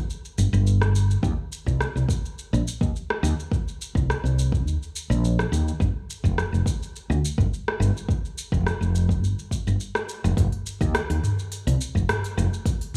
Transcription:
0.10 shaker
0.25 shaker
0.38 G1, shaker
0.53 G1, shaker
0.67 shaker
0.82 cross-stick, shaker
0.95 shaker
1.11 shaker
1.23 D#2, kick, shaker
1.52 shaker
1.66 C2, kick, shaker
1.81 cross-stick, shaker
1.96 C2, shaker
2.09 kick, shaker
2.25 shaker
2.39 shaker
2.53 A#1, shaker
2.68 shaker
2.81 D#2, kick, shaker
2.96 shaker
3.10 cross-stick
3.23 D#2, shaker
3.40 shaker
3.52 kick, shaker
3.68 shaker
3.82 shaker
3.95 C2, kick, shaker
4.10 cross-stick, shaker
4.24 C2, shaker
4.39 shaker
4.52 kick, shaker
4.66 D#2, shaker
4.83 shaker
4.96 shaker
5.10 A#1, shaker
5.25 shaker
5.39 cross-stick, shaker
5.52 D#2, shaker
5.68 shaker
5.80 G1, kick, shaker
6.10 shaker
6.24 F1, kick, shaker
6.38 cross-stick, shaker
6.52 F1, shaker
6.66 kick, shaker
6.83 shaker
6.96 shaker
7.10 D2, shaker
7.25 shaker
7.38 G1, kick, shaker
7.54 shaker
7.68 cross-stick
7.80 G1, shaker
7.97 shaker
8.09 kick, shaker
8.25 shaker
8.38 shaker
8.52 F1, kick, shaker
8.67 cross-stick, shaker
8.81 F1, shaker
8.95 shaker
9.09 kick, shaker
9.23 G1, shaker
9.39 shaker
9.51 kick, shaker
9.67 G1, shaker
9.80 shaker
9.95 cross-stick, shaker
10.09 shaker
10.24 F1, shaker
10.37 F1, kick, mid tom, open hi-hat, shaker
10.52 open hi-hat
10.66 shaker
10.81 D#2, kick, open hi-hat, shaker
10.95 cross-stick, open hi-hat, shaker
11.10 D#2, open hi-hat
11.24 mid tom, shaker
11.39 shaker
11.52 open hi-hat, shaker
11.67 C2, open hi-hat, shaker
11.81 shaker
11.95 F1, kick, shaker
12.09 cross-stick, mid tom, open hi-hat, shaker
12.24 open hi-hat, shaker
12.37 F1, shaker
12.53 shaker
12.66 kick, open hi-hat, shaker
12.81 open hi-hat

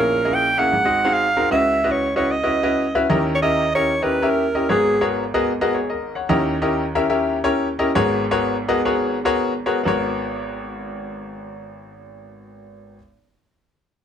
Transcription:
Already playing: A#1 A#2 A#3 C#4 E4 G#4 A#4 C#5
0.25 A#3 C#4 E4 G#4 D#5
0.35 G5
0.57 A#3 C#4 E4 G#4 E5 F#5
0.72 G#1 G#2
0.85 C4 D#4 F#4 G#4 D#5
1.05 C4 D#4 F#4 G#4 F5
1.13 F5
1.37 C4 D#4 F#4 G#4 A#4
1.51 C#2 C#3 C#4 E4 F#4 B4 D#5 E5
1.84 C#4 E4 F#4 B4 D#5
1.91 C#5
2.16 C#4 E4 F#4 B4 C#5 D#5
2.31 D#5
2.43 C#4 E4 F#4 B4 D#5
2.63 C#4 E4 F#4 B4 D#5
2.95 C#4 E4 F#4 B4 E5
3.10 D#2 D#3 C#4 E4 G4 A#4 D#5
3.35 C#5
3.42 C#4 E4 G4 A#4 D#5 E5
3.75 C#4 E4 G4 A#4 C#5 D#5
4.02 C#4 E4 G4 A#4 B4 D#5
4.22 C#4 E4 G4 A#4 E5
4.30 A#4
4.55 C#4 E4 G4 A#4 D#5
4.69 G#1 G#2 B3 F#4 G#4 A#4 C#5
5.01 B3 F#4 G#4 A#4 C#5
5.34 B3 F#4 G#4 A#4 D#5
5.61 B3 F#4 G#4 A#4 D#5
5.75 G#4 C#5
5.90 A#4 D#5
6.15 C#5 F#5
6.29 D#2 D#3 C#4 E4 G4 A#4 D#5
6.62 C#4 E4 G4 A#4 D#5
6.95 C#4 E4 G4 A#4 E5
7.10 C#4 E4 G4 A#4 E5
7.44 C#4 E4 G4 A#4 C#5
7.79 C#4 E4 G4 A#4 D#5
7.95 G#1 G#2 B3 F#4 G#4 A#4 C#5
8.31 B3 F#4 G#4 A#4 C#5
8.68 B3 F#4 G#4 A#4 D#5
8.85 B3 F#4 G#4 A#4 C#5
9.25 B3 F#4 G#4 A#4 C#5
9.66 B3 F#4 G#4 A#4 C#5
9.83 G#1 B3 F#4 A#4 C#5

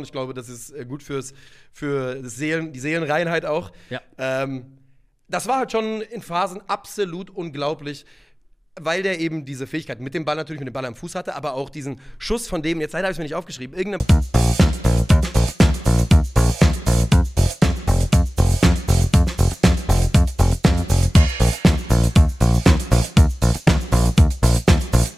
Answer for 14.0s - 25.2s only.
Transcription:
14.09 D#2, kick, closed hi-hat, shaker
14.22 shaker
14.34 A#1, open hi-hat, shaker
14.46 shaker
14.60 D#2, kick, snare, closed hi-hat, shaker
14.73 closed hi-hat, shaker
14.84 A#1, open hi-hat, shaker
14.97 closed hi-hat, shaker
15.09 D#2, kick, closed hi-hat, shaker
15.22 snare, closed hi-hat, shaker
15.34 A#1, open hi-hat, shaker
15.48 muted picked electric bass stroke, closed hi-hat, shaker
15.60 D#2, kick, snare, closed hi-hat, shaker
15.74 closed hi-hat, shaker
15.85 A#1, open hi-hat, shaker
15.99 closed hi-hat, shaker
16.11 D#2, kick, closed hi-hat, shaker
16.24 shaker
16.36 A#1, open hi-hat, shaker
16.49 muted picked electric bass stroke, shaker
16.61 D#2, kick, snare, closed hi-hat, shaker
16.73 closed hi-hat, shaker
16.86 A#1, open hi-hat, shaker
17.00 closed hi-hat, shaker
17.12 F2, kick, closed hi-hat, shaker
17.25 shaker
17.37 F1, open hi-hat, shaker
17.50 closed hi-hat, shaker
17.62 F2, kick, snare, closed hi-hat, shaker
17.75 shaker
17.87 F1, open hi-hat, shaker
18.00 closed hi-hat, shaker
18.12 F2, kick, closed hi-hat, shaker
18.26 shaker
18.37 F1, open hi-hat, shaker
18.51 shaker
18.63 F2, kick, snare, closed hi-hat, shaker
18.76 closed hi-hat, shaker
18.88 F1, open hi-hat, shaker
19.01 closed hi-hat, shaker
19.13 F2, kick, closed hi-hat, shaker
19.27 snare, shaker
19.38 F1, open hi-hat, shaker
19.51 muted picked electric bass stroke, closed hi-hat, shaker
19.63 F2, kick, snare, closed hi-hat, shaker
19.77 closed hi-hat, shaker
19.89 F1, open hi-hat, shaker
20.02 closed hi-hat, shaker
20.14 F2, kick, closed hi-hat, shaker
20.27 closed hi-hat, shaker
20.39 F1, open hi-hat, shaker
20.51 muted picked electric bass stroke, closed hi-hat, shaker
20.64 F2, kick, snare, closed hi-hat, shaker
20.77 closed hi-hat, shaker
20.89 F1, open hi-hat, shaker
21.02 closed hi-hat, shaker
21.15 D#2, kick, closed hi-hat, crash, shaker
21.28 shaker
21.40 A#1, open hi-hat, shaker
21.53 closed hi-hat, shaker
21.65 D#2, kick, snare, closed hi-hat, shaker
21.78 shaker
21.90 A#1, open hi-hat, shaker
22.03 closed hi-hat, shaker
22.15 D#2, kick, closed hi-hat, shaker
22.29 shaker
22.40 A#1, open hi-hat, shaker
22.54 shaker
22.66 D#2, kick, snare, closed hi-hat, shaker
22.80 closed hi-hat, shaker
22.92 A#1, open hi-hat, shaker
23.04 closed hi-hat, shaker
23.17 D#2, kick, closed hi-hat, shaker
23.30 shaker
23.42 A#1, open hi-hat, shaker
23.55 muted picked electric bass stroke, closed hi-hat, shaker
23.67 D#2, kick, snare, closed hi-hat, shaker
23.81 shaker
23.92 A#1, open hi-hat, shaker
24.06 closed hi-hat, shaker
24.17 D#2, kick, closed hi-hat, shaker
24.30 closed hi-hat, shaker
24.43 A#1, open hi-hat, shaker
24.55 muted picked electric bass stroke, closed hi-hat, shaker
24.67 D#2, kick, snare, closed hi-hat, shaker
24.80 closed hi-hat, shaker
24.93 A#1, open hi-hat, shaker
25.05 closed hi-hat, shaker

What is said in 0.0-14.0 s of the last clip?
Ich glaube, das ist äh, gut fürs, für das Seelen, die Seelenreinheit auch. Ja. Ähm, das war halt schon in Phasen absolut unglaublich, weil der eben diese Fähigkeit mit dem Ball natürlich mit dem Ball am Fuß hatte, aber auch diesen Schuss von dem, jetzt leider habe ich es mir nicht aufgeschrieben, irgendein